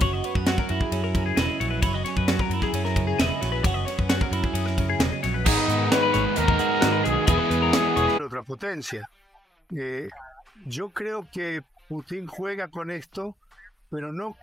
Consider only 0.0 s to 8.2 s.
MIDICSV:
0, 0, Header, 1, 7, 480
1, 0, Start_track
1, 0, Tempo, 454545
1, 16, Time_signature, 4, 2, 24, 8
1, 8650, End_track
2, 0, Start_track
2, 0, Title_t, "Clean electric guitar"
2, 0, Program_c, 0, 27
2, 20, Note_on_c, 0, 73, 91
2, 138, Note_off_c, 0, 73, 0
2, 138, Note_on_c, 0, 75, 67
2, 263, Note_off_c, 0, 75, 0
2, 263, Note_on_c, 0, 73, 78
2, 374, Note_off_c, 0, 73, 0
2, 374, Note_on_c, 0, 71, 64
2, 494, Note_off_c, 0, 71, 0
2, 501, Note_on_c, 0, 66, 69
2, 617, Note_off_c, 0, 66, 0
2, 625, Note_on_c, 0, 70, 70
2, 859, Note_off_c, 0, 70, 0
2, 859, Note_on_c, 0, 68, 69
2, 1090, Note_off_c, 0, 68, 0
2, 1095, Note_on_c, 0, 70, 66
2, 1325, Note_off_c, 0, 70, 0
2, 1329, Note_on_c, 0, 68, 75
2, 1441, Note_on_c, 0, 75, 78
2, 1450, Note_off_c, 0, 68, 0
2, 1686, Note_off_c, 0, 75, 0
2, 1692, Note_on_c, 0, 73, 74
2, 1796, Note_off_c, 0, 73, 0
2, 1800, Note_on_c, 0, 71, 72
2, 1918, Note_off_c, 0, 71, 0
2, 1922, Note_on_c, 0, 73, 87
2, 2046, Note_off_c, 0, 73, 0
2, 2051, Note_on_c, 0, 75, 66
2, 2157, Note_off_c, 0, 75, 0
2, 2161, Note_on_c, 0, 73, 73
2, 2286, Note_off_c, 0, 73, 0
2, 2298, Note_on_c, 0, 71, 59
2, 2410, Note_on_c, 0, 66, 77
2, 2414, Note_off_c, 0, 71, 0
2, 2532, Note_off_c, 0, 66, 0
2, 2532, Note_on_c, 0, 70, 70
2, 2771, Note_off_c, 0, 70, 0
2, 2776, Note_on_c, 0, 68, 75
2, 3003, Note_off_c, 0, 68, 0
2, 3007, Note_on_c, 0, 70, 69
2, 3239, Note_off_c, 0, 70, 0
2, 3243, Note_on_c, 0, 68, 71
2, 3364, Note_on_c, 0, 75, 81
2, 3366, Note_off_c, 0, 68, 0
2, 3599, Note_off_c, 0, 75, 0
2, 3599, Note_on_c, 0, 73, 73
2, 3713, Note_off_c, 0, 73, 0
2, 3717, Note_on_c, 0, 71, 71
2, 3838, Note_off_c, 0, 71, 0
2, 3838, Note_on_c, 0, 73, 90
2, 3951, Note_off_c, 0, 73, 0
2, 3951, Note_on_c, 0, 75, 66
2, 4067, Note_off_c, 0, 75, 0
2, 4067, Note_on_c, 0, 73, 75
2, 4201, Note_off_c, 0, 73, 0
2, 4201, Note_on_c, 0, 71, 65
2, 4323, Note_on_c, 0, 66, 79
2, 4325, Note_off_c, 0, 71, 0
2, 4445, Note_off_c, 0, 66, 0
2, 4445, Note_on_c, 0, 70, 69
2, 4686, Note_off_c, 0, 70, 0
2, 4686, Note_on_c, 0, 68, 74
2, 4917, Note_off_c, 0, 68, 0
2, 4917, Note_on_c, 0, 70, 69
2, 5164, Note_off_c, 0, 70, 0
2, 5169, Note_on_c, 0, 68, 73
2, 5283, Note_on_c, 0, 75, 84
2, 5290, Note_off_c, 0, 68, 0
2, 5518, Note_off_c, 0, 75, 0
2, 5523, Note_on_c, 0, 73, 77
2, 5641, Note_on_c, 0, 71, 74
2, 5646, Note_off_c, 0, 73, 0
2, 5771, Note_off_c, 0, 71, 0
2, 5771, Note_on_c, 0, 68, 95
2, 5882, Note_on_c, 0, 71, 69
2, 5891, Note_off_c, 0, 68, 0
2, 6132, Note_off_c, 0, 71, 0
2, 6132, Note_on_c, 0, 70, 66
2, 6254, Note_off_c, 0, 70, 0
2, 6254, Note_on_c, 0, 73, 81
2, 6363, Note_off_c, 0, 73, 0
2, 6367, Note_on_c, 0, 71, 71
2, 6473, Note_off_c, 0, 71, 0
2, 6477, Note_on_c, 0, 73, 82
2, 6594, Note_off_c, 0, 73, 0
2, 6594, Note_on_c, 0, 71, 71
2, 6836, Note_off_c, 0, 71, 0
2, 6840, Note_on_c, 0, 70, 72
2, 6961, Note_off_c, 0, 70, 0
2, 6961, Note_on_c, 0, 68, 77
2, 7189, Note_on_c, 0, 66, 80
2, 7207, Note_off_c, 0, 68, 0
2, 7311, Note_on_c, 0, 71, 73
2, 7321, Note_off_c, 0, 66, 0
2, 7425, Note_off_c, 0, 71, 0
2, 7429, Note_on_c, 0, 68, 82
2, 7662, Note_off_c, 0, 68, 0
2, 7675, Note_on_c, 0, 68, 96
2, 7793, Note_off_c, 0, 68, 0
2, 7793, Note_on_c, 0, 71, 71
2, 8044, Note_off_c, 0, 71, 0
2, 8051, Note_on_c, 0, 70, 68
2, 8172, Note_off_c, 0, 70, 0
2, 8172, Note_on_c, 0, 73, 78
2, 8286, Note_off_c, 0, 73, 0
2, 8286, Note_on_c, 0, 71, 76
2, 8405, Note_off_c, 0, 71, 0
2, 8409, Note_on_c, 0, 73, 81
2, 8530, Note_off_c, 0, 73, 0
2, 8534, Note_on_c, 0, 71, 77
2, 8650, Note_off_c, 0, 71, 0
2, 8650, End_track
3, 0, Start_track
3, 0, Title_t, "Trumpet"
3, 0, Program_c, 1, 56
3, 5757, Note_on_c, 1, 63, 87
3, 6210, Note_off_c, 1, 63, 0
3, 6241, Note_on_c, 1, 71, 100
3, 6733, Note_on_c, 1, 70, 99
3, 6748, Note_off_c, 1, 71, 0
3, 7447, Note_off_c, 1, 70, 0
3, 7454, Note_on_c, 1, 68, 87
3, 7677, Note_off_c, 1, 68, 0
3, 7687, Note_on_c, 1, 68, 109
3, 8650, Note_off_c, 1, 68, 0
3, 8650, End_track
4, 0, Start_track
4, 0, Title_t, "Clean electric guitar"
4, 0, Program_c, 2, 27
4, 0, Note_on_c, 2, 42, 69
4, 0, Note_on_c, 2, 54, 58
4, 0, Note_on_c, 2, 58, 55
4, 0, Note_on_c, 2, 61, 60
4, 29, Note_on_c, 2, 66, 59
4, 265, Note_off_c, 2, 61, 0
4, 269, Note_on_c, 2, 59, 52
4, 301, Note_off_c, 2, 58, 0
4, 386, Note_off_c, 2, 59, 0
4, 386, Note_on_c, 2, 61, 48
4, 504, Note_off_c, 2, 54, 0
4, 508, Note_on_c, 2, 54, 62
4, 739, Note_off_c, 2, 66, 0
4, 743, Note_on_c, 2, 64, 57
4, 963, Note_off_c, 2, 61, 0
4, 976, Note_on_c, 2, 61, 57
4, 1233, Note_on_c, 2, 49, 56
4, 1465, Note_off_c, 2, 64, 0
4, 1469, Note_on_c, 2, 64, 61
4, 1673, Note_off_c, 2, 49, 0
4, 1689, Note_off_c, 2, 42, 0
4, 1693, Note_on_c, 2, 42, 71
4, 1926, Note_off_c, 2, 64, 0
4, 1930, Note_on_c, 2, 64, 60
4, 1962, Note_off_c, 2, 54, 0
4, 2062, Note_off_c, 2, 64, 0
4, 2062, Note_on_c, 2, 66, 55
4, 2194, Note_off_c, 2, 61, 0
4, 2198, Note_on_c, 2, 61, 57
4, 2421, Note_on_c, 2, 54, 58
4, 2655, Note_off_c, 2, 66, 0
4, 2678, Note_on_c, 2, 64, 57
4, 2899, Note_off_c, 2, 61, 0
4, 2903, Note_on_c, 2, 61, 60
4, 3131, Note_on_c, 2, 49, 61
4, 3364, Note_off_c, 2, 64, 0
4, 3376, Note_on_c, 2, 64, 59
4, 3581, Note_off_c, 2, 42, 0
4, 3581, Note_off_c, 2, 49, 0
4, 3587, Note_off_c, 2, 61, 0
4, 3602, Note_on_c, 2, 42, 75
4, 3853, Note_off_c, 2, 64, 0
4, 3865, Note_on_c, 2, 66, 61
4, 4083, Note_on_c, 2, 61, 59
4, 4325, Note_off_c, 2, 54, 0
4, 4330, Note_on_c, 2, 54, 62
4, 4566, Note_off_c, 2, 66, 0
4, 4571, Note_on_c, 2, 64, 62
4, 4775, Note_off_c, 2, 61, 0
4, 4788, Note_on_c, 2, 61, 60
4, 5043, Note_on_c, 2, 49, 62
4, 5290, Note_off_c, 2, 64, 0
4, 5490, Note_off_c, 2, 61, 0
4, 5498, Note_off_c, 2, 42, 0
4, 5498, Note_off_c, 2, 49, 0
4, 5501, Note_off_c, 2, 54, 0
4, 5524, Note_on_c, 2, 42, 77
4, 5738, Note_off_c, 2, 42, 0
4, 5753, Note_on_c, 2, 44, 76
4, 5762, Note_on_c, 2, 63, 67
4, 6022, Note_on_c, 2, 59, 58
4, 6482, Note_on_c, 2, 56, 65
4, 6719, Note_off_c, 2, 63, 0
4, 6723, Note_on_c, 2, 63, 64
4, 6963, Note_on_c, 2, 66, 66
4, 7202, Note_on_c, 2, 51, 66
4, 7657, Note_off_c, 2, 44, 0
4, 7660, Note_off_c, 2, 51, 0
4, 7660, Note_off_c, 2, 66, 0
4, 7661, Note_off_c, 2, 63, 0
4, 7681, Note_on_c, 2, 40, 79
4, 7682, Note_off_c, 2, 56, 0
4, 7686, Note_on_c, 2, 52, 65
4, 7687, Note_off_c, 2, 59, 0
4, 7691, Note_on_c, 2, 59, 64
4, 7920, Note_off_c, 2, 59, 0
4, 7924, Note_on_c, 2, 59, 61
4, 8396, Note_off_c, 2, 52, 0
4, 8409, Note_on_c, 2, 52, 69
4, 8650, Note_off_c, 2, 40, 0
4, 8650, Note_off_c, 2, 52, 0
4, 8650, Note_off_c, 2, 59, 0
4, 8650, End_track
5, 0, Start_track
5, 0, Title_t, "Overdriven electric guitar"
5, 0, Program_c, 3, 29
5, 5768, Note_on_c, 3, 44, 93
5, 5773, Note_on_c, 3, 51, 102
5, 5783, Note_on_c, 3, 59, 91
5, 5784, Note_on_c, 3, 56, 99
5, 5792, Note_on_c, 3, 63, 94
5, 6710, Note_off_c, 3, 44, 0
5, 6713, Note_off_c, 3, 51, 0
5, 6723, Note_on_c, 3, 44, 76
5, 6725, Note_on_c, 3, 51, 80
5, 6729, Note_off_c, 3, 56, 0
5, 6733, Note_on_c, 3, 56, 74
5, 6737, Note_off_c, 3, 59, 0
5, 6741, Note_on_c, 3, 59, 78
5, 6745, Note_off_c, 3, 63, 0
5, 6749, Note_on_c, 3, 63, 85
5, 7675, Note_off_c, 3, 44, 0
5, 7676, Note_off_c, 3, 51, 0
5, 7688, Note_off_c, 3, 63, 0
5, 7691, Note_on_c, 3, 52, 88
5, 7700, Note_off_c, 3, 56, 0
5, 7702, Note_off_c, 3, 59, 0
5, 7704, Note_on_c, 3, 56, 103
5, 7706, Note_on_c, 3, 59, 108
5, 7712, Note_on_c, 3, 64, 98
5, 8636, Note_off_c, 3, 52, 0
5, 8650, Note_off_c, 3, 56, 0
5, 8650, Note_off_c, 3, 59, 0
5, 8650, Note_off_c, 3, 64, 0
5, 8650, End_track
6, 0, Start_track
6, 0, Title_t, "Picked electric bass"
6, 0, Program_c, 4, 34
6, 9, Note_on_c, 4, 30, 87
6, 217, Note_off_c, 4, 30, 0
6, 373, Note_on_c, 4, 42, 78
6, 578, Note_off_c, 4, 42, 0
6, 740, Note_on_c, 4, 42, 93
6, 840, Note_off_c, 4, 42, 0
6, 968, Note_on_c, 4, 42, 92
6, 1380, Note_off_c, 4, 42, 0
6, 1446, Note_on_c, 4, 28, 101
6, 1551, Note_off_c, 4, 28, 0
6, 1697, Note_on_c, 4, 34, 88
6, 1900, Note_off_c, 4, 34, 0
6, 1929, Note_on_c, 4, 30, 90
6, 2135, Note_off_c, 4, 30, 0
6, 2285, Note_on_c, 4, 42, 77
6, 2492, Note_off_c, 4, 42, 0
6, 2637, Note_on_c, 4, 42, 99
6, 2745, Note_off_c, 4, 42, 0
6, 2887, Note_on_c, 4, 42, 94
6, 3299, Note_off_c, 4, 42, 0
6, 3373, Note_on_c, 4, 28, 97
6, 3474, Note_off_c, 4, 28, 0
6, 3618, Note_on_c, 4, 34, 84
6, 3820, Note_off_c, 4, 34, 0
6, 3841, Note_on_c, 4, 30, 86
6, 4050, Note_off_c, 4, 30, 0
6, 4206, Note_on_c, 4, 42, 77
6, 4413, Note_off_c, 4, 42, 0
6, 4557, Note_on_c, 4, 42, 97
6, 4665, Note_off_c, 4, 42, 0
6, 4794, Note_on_c, 4, 42, 94
6, 5212, Note_off_c, 4, 42, 0
6, 5274, Note_on_c, 4, 28, 98
6, 5384, Note_off_c, 4, 28, 0
6, 5535, Note_on_c, 4, 34, 86
6, 5739, Note_off_c, 4, 34, 0
6, 5767, Note_on_c, 4, 32, 93
6, 5871, Note_off_c, 4, 32, 0
6, 6000, Note_on_c, 4, 44, 97
6, 6210, Note_off_c, 4, 44, 0
6, 6497, Note_on_c, 4, 32, 95
6, 6597, Note_off_c, 4, 32, 0
6, 6737, Note_on_c, 4, 39, 97
6, 6941, Note_off_c, 4, 39, 0
6, 7214, Note_on_c, 4, 44, 93
6, 7419, Note_off_c, 4, 44, 0
6, 7459, Note_on_c, 4, 35, 84
6, 7560, Note_off_c, 4, 35, 0
6, 7688, Note_on_c, 4, 28, 95
6, 7794, Note_off_c, 4, 28, 0
6, 7928, Note_on_c, 4, 40, 97
6, 8137, Note_off_c, 4, 40, 0
6, 8415, Note_on_c, 4, 28, 92
6, 8519, Note_off_c, 4, 28, 0
6, 8650, End_track
7, 0, Start_track
7, 0, Title_t, "Drums"
7, 5, Note_on_c, 9, 51, 83
7, 14, Note_on_c, 9, 36, 102
7, 111, Note_off_c, 9, 51, 0
7, 119, Note_off_c, 9, 36, 0
7, 252, Note_on_c, 9, 51, 55
7, 358, Note_off_c, 9, 51, 0
7, 373, Note_on_c, 9, 36, 82
7, 479, Note_off_c, 9, 36, 0
7, 491, Note_on_c, 9, 38, 103
7, 491, Note_on_c, 9, 51, 77
7, 597, Note_off_c, 9, 38, 0
7, 597, Note_off_c, 9, 51, 0
7, 612, Note_on_c, 9, 36, 81
7, 718, Note_off_c, 9, 36, 0
7, 727, Note_on_c, 9, 51, 59
7, 833, Note_off_c, 9, 51, 0
7, 851, Note_on_c, 9, 36, 73
7, 957, Note_off_c, 9, 36, 0
7, 972, Note_on_c, 9, 51, 74
7, 1078, Note_off_c, 9, 51, 0
7, 1212, Note_on_c, 9, 36, 86
7, 1216, Note_on_c, 9, 51, 54
7, 1317, Note_off_c, 9, 36, 0
7, 1322, Note_off_c, 9, 51, 0
7, 1449, Note_on_c, 9, 38, 101
7, 1449, Note_on_c, 9, 51, 78
7, 1555, Note_off_c, 9, 38, 0
7, 1555, Note_off_c, 9, 51, 0
7, 1699, Note_on_c, 9, 51, 57
7, 1805, Note_off_c, 9, 51, 0
7, 1926, Note_on_c, 9, 51, 77
7, 1928, Note_on_c, 9, 36, 101
7, 2032, Note_off_c, 9, 51, 0
7, 2033, Note_off_c, 9, 36, 0
7, 2171, Note_on_c, 9, 38, 32
7, 2171, Note_on_c, 9, 51, 58
7, 2276, Note_off_c, 9, 38, 0
7, 2276, Note_off_c, 9, 51, 0
7, 2288, Note_on_c, 9, 36, 77
7, 2393, Note_off_c, 9, 36, 0
7, 2407, Note_on_c, 9, 38, 105
7, 2407, Note_on_c, 9, 51, 78
7, 2513, Note_off_c, 9, 38, 0
7, 2513, Note_off_c, 9, 51, 0
7, 2527, Note_on_c, 9, 36, 78
7, 2633, Note_off_c, 9, 36, 0
7, 2649, Note_on_c, 9, 51, 61
7, 2755, Note_off_c, 9, 51, 0
7, 2765, Note_on_c, 9, 38, 34
7, 2766, Note_on_c, 9, 36, 73
7, 2871, Note_off_c, 9, 38, 0
7, 2872, Note_off_c, 9, 36, 0
7, 2889, Note_on_c, 9, 51, 83
7, 2995, Note_off_c, 9, 51, 0
7, 3013, Note_on_c, 9, 38, 34
7, 3119, Note_off_c, 9, 38, 0
7, 3128, Note_on_c, 9, 36, 80
7, 3133, Note_on_c, 9, 51, 62
7, 3233, Note_off_c, 9, 36, 0
7, 3239, Note_off_c, 9, 51, 0
7, 3374, Note_on_c, 9, 38, 113
7, 3374, Note_on_c, 9, 51, 84
7, 3479, Note_off_c, 9, 38, 0
7, 3479, Note_off_c, 9, 51, 0
7, 3616, Note_on_c, 9, 38, 34
7, 3616, Note_on_c, 9, 51, 66
7, 3722, Note_off_c, 9, 38, 0
7, 3722, Note_off_c, 9, 51, 0
7, 3847, Note_on_c, 9, 36, 105
7, 3850, Note_on_c, 9, 51, 79
7, 3953, Note_off_c, 9, 36, 0
7, 3956, Note_off_c, 9, 51, 0
7, 4095, Note_on_c, 9, 38, 34
7, 4095, Note_on_c, 9, 51, 59
7, 4201, Note_off_c, 9, 38, 0
7, 4201, Note_off_c, 9, 51, 0
7, 4210, Note_on_c, 9, 36, 78
7, 4316, Note_off_c, 9, 36, 0
7, 4325, Note_on_c, 9, 38, 105
7, 4325, Note_on_c, 9, 51, 86
7, 4430, Note_off_c, 9, 38, 0
7, 4430, Note_off_c, 9, 51, 0
7, 4447, Note_on_c, 9, 36, 82
7, 4552, Note_off_c, 9, 36, 0
7, 4569, Note_on_c, 9, 51, 60
7, 4674, Note_off_c, 9, 51, 0
7, 4686, Note_on_c, 9, 36, 74
7, 4791, Note_off_c, 9, 36, 0
7, 4806, Note_on_c, 9, 51, 84
7, 4911, Note_off_c, 9, 51, 0
7, 4932, Note_on_c, 9, 38, 35
7, 5038, Note_off_c, 9, 38, 0
7, 5046, Note_on_c, 9, 36, 78
7, 5048, Note_on_c, 9, 51, 61
7, 5152, Note_off_c, 9, 36, 0
7, 5153, Note_off_c, 9, 51, 0
7, 5281, Note_on_c, 9, 38, 110
7, 5281, Note_on_c, 9, 51, 82
7, 5386, Note_off_c, 9, 38, 0
7, 5386, Note_off_c, 9, 51, 0
7, 5528, Note_on_c, 9, 38, 34
7, 5528, Note_on_c, 9, 51, 60
7, 5634, Note_off_c, 9, 38, 0
7, 5634, Note_off_c, 9, 51, 0
7, 5765, Note_on_c, 9, 49, 123
7, 5769, Note_on_c, 9, 36, 108
7, 5870, Note_off_c, 9, 49, 0
7, 5875, Note_off_c, 9, 36, 0
7, 6014, Note_on_c, 9, 42, 74
7, 6120, Note_off_c, 9, 42, 0
7, 6250, Note_on_c, 9, 38, 113
7, 6250, Note_on_c, 9, 42, 105
7, 6355, Note_off_c, 9, 38, 0
7, 6355, Note_off_c, 9, 42, 0
7, 6482, Note_on_c, 9, 38, 35
7, 6482, Note_on_c, 9, 42, 78
7, 6588, Note_off_c, 9, 38, 0
7, 6588, Note_off_c, 9, 42, 0
7, 6716, Note_on_c, 9, 42, 100
7, 6822, Note_off_c, 9, 42, 0
7, 6846, Note_on_c, 9, 36, 90
7, 6952, Note_off_c, 9, 36, 0
7, 6960, Note_on_c, 9, 42, 80
7, 7065, Note_off_c, 9, 42, 0
7, 7204, Note_on_c, 9, 38, 115
7, 7204, Note_on_c, 9, 42, 107
7, 7309, Note_off_c, 9, 38, 0
7, 7309, Note_off_c, 9, 42, 0
7, 7449, Note_on_c, 9, 42, 79
7, 7555, Note_off_c, 9, 42, 0
7, 7681, Note_on_c, 9, 42, 105
7, 7687, Note_on_c, 9, 36, 114
7, 7786, Note_off_c, 9, 42, 0
7, 7792, Note_off_c, 9, 36, 0
7, 7932, Note_on_c, 9, 42, 74
7, 8038, Note_off_c, 9, 42, 0
7, 8167, Note_on_c, 9, 38, 113
7, 8167, Note_on_c, 9, 42, 100
7, 8272, Note_off_c, 9, 38, 0
7, 8272, Note_off_c, 9, 42, 0
7, 8415, Note_on_c, 9, 42, 74
7, 8520, Note_off_c, 9, 42, 0
7, 8538, Note_on_c, 9, 38, 35
7, 8644, Note_off_c, 9, 38, 0
7, 8650, End_track
0, 0, End_of_file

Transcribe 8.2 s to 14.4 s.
otra potencia. Eh, yo creo que Putin juega con esto, pero no